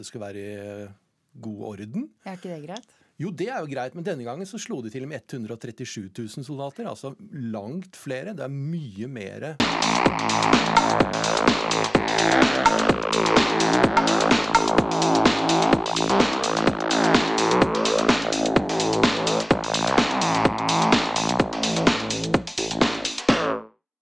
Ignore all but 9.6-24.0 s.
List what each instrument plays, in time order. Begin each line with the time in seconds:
9.72 detuned saw bass A1, closed hi-hat
9.82 detuned saw bass A1, open hi-hat, shaker
9.95 detuned saw bass B1, closed hi-hat, shaker
10.06 detuned saw bass A1, kick, shaker
10.19 snare, closed hi-hat
10.29 snare, open hi-hat, shaker
10.43 detuned saw bass A1, snare, closed hi-hat, shaker
10.53 kick, snare, shaker
10.66 detuned saw bass A1, closed hi-hat
10.77 open hi-hat, high woodblock, shaker
10.90 closed hi-hat, shaker
11.00 detuned saw bass G1, kick, shaker
11.13 detuned saw bass A1, snare, open hi-hat
11.24 open hi-hat, shaker
11.37 closed hi-hat, shaker
11.48 kick, snare, shaker
11.61 detuned saw bass A1, closed hi-hat
11.71 open hi-hat, shaker
11.84 snare, closed hi-hat, shaker
11.95 detuned saw bass A1, kick, shaker
12.08 open hi-hat
12.18 open hi-hat, shaker
12.32 detuned saw bass C2, snare, closed hi-hat, shaker
12.42 kick, snare, shaker
12.55 closed hi-hat
12.66 detuned saw bass A1, open hi-hat, high woodblock, shaker
12.79 detuned saw bass A1, snare, closed hi-hat, shaker
12.89 kick, shaker
13.02 detuned saw bass A1, closed hi-hat
13.13 open hi-hat, shaker
13.26 snare, closed hi-hat, shaker
13.36 kick, snare, shaker
13.50 detuned saw bass A1, closed hi-hat
13.60 detuned saw bass A1, open hi-hat, shaker
13.73 detuned saw bass B1, closed hi-hat, shaker
13.84 detuned saw bass A1, kick, shaker
13.97 snare, closed hi-hat, high woodblock
14.07 snare, open hi-hat, shaker
14.21 detuned saw bass A1, snare, closed hi-hat, shaker
14.31 kick, snare, shaker
14.44 detuned saw bass A1, closed hi-hat
14.55 open hi-hat, high woodblock, shaker
14.68 closed hi-hat, shaker
14.78 detuned saw bass A1, kick, shaker
14.91 closed hi-hat, open hi-hat
15.02 open hi-hat, shaker
15.15 closed hi-hat, shaker
15.26 detuned saw bass A1, kick, snare, shaker
15.39 closed hi-hat
15.49 detuned saw bass A1, open hi-hat, shaker
15.62 snare, closed hi-hat, shaker
15.73 detuned saw bass A1, kick, shaker
15.86 open hi-hat
15.96 open hi-hat, shaker
16.09 detuned saw bass C2, snare, closed hi-hat, shaker
16.20 kick, snare, shaker
16.33 closed hi-hat
16.44 detuned saw bass A1, open hi-hat, shaker
16.57 detuned saw bass A1, snare, closed hi-hat, shaker
16.67 kick, shaker
16.80 detuned saw bass A1, closed hi-hat
16.91 open hi-hat, shaker
17.04 snare, closed hi-hat, shaker
17.14 kick, snare, shaker
17.28 detuned saw bass A1, closed hi-hat
17.38 detuned saw bass A1, open hi-hat, shaker
17.51 detuned saw bass B1, closed hi-hat, shaker
17.62 detuned saw bass A1, kick, shaker
17.75 snare, closed hi-hat
17.85 snare, open hi-hat, shaker
17.98 detuned saw bass A1, snare, closed hi-hat, shaker
18.09 kick, snare, shaker
18.22 detuned saw bass A1, closed hi-hat
18.33 open hi-hat, shaker
18.46 closed hi-hat, shaker
18.56 detuned saw bass G1, kick, shaker
18.69 detuned saw bass A1, snare, open hi-hat
18.80 open hi-hat, shaker
18.93 closed hi-hat, shaker
19.03 kick, snare, shaker
19.17 detuned saw bass A1, closed hi-hat
19.27 open hi-hat, shaker
19.40 snare, closed hi-hat, shaker
19.51 detuned saw bass A1, kick, shaker
19.64 open hi-hat
19.74 open hi-hat, shaker
19.87 detuned saw bass C2, snare, closed hi-hat, shaker
19.98 kick, snare, shaker
20.11 closed hi-hat
20.21 detuned saw bass A1, open hi-hat, shaker
20.35 detuned saw bass A1, snare, closed hi-hat, shaker
20.45 kick, shaker
20.58 detuned saw bass A1, closed hi-hat
20.69 open hi-hat, shaker
20.82 snare, closed hi-hat, shaker
20.92 kick, snare, shaker
21.06 detuned saw bass A1, closed hi-hat
21.16 detuned saw bass A1, open hi-hat, shaker
21.29 detuned saw bass B1, closed hi-hat, shaker
21.40 detuned saw bass A1, kick, shaker
21.53 snare, closed hi-hat
21.63 snare, open hi-hat, shaker
21.76 detuned saw bass A1, snare, closed hi-hat, shaker
21.87 kick, snare, shaker
22.00 detuned saw bass A1, closed hi-hat
22.10 open hi-hat, shaker
22.24 closed hi-hat, shaker
22.34 kick, shaker
22.47 closed hi-hat, open hi-hat
22.58 detuned saw bass A1, open hi-hat, shaker
22.71 detuned saw bass A1, closed hi-hat, shaker
22.81 kick, snare, shaker
22.95 closed hi-hat
23.05 open hi-hat, shaker
23.18 snare, closed hi-hat, shaker
23.29 detuned saw bass A1, kick, snare, open hi-hat